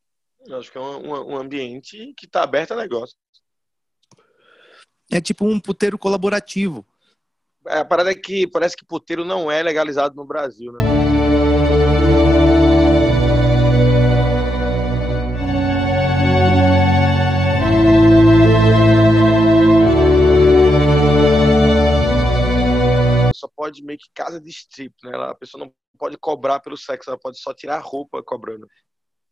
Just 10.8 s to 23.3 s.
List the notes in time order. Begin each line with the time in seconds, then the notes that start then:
10.86 D2 D3 D4 A4 D5 F#5
11.70 A4
11.98 E4
13.09 B1 B2 D4 B4
15.37 F#1 F#2 C#4 C#5 F#5 A5
16.21 F#4
16.49 C#4
17.61 A1 A2 E4 C5 E5
18.46 A4
18.73 E4
19.84 D2 D3 F#4 A4 D5 F#5
20.68 D4
20.96 A3
22.08 B1 B2 B3 B4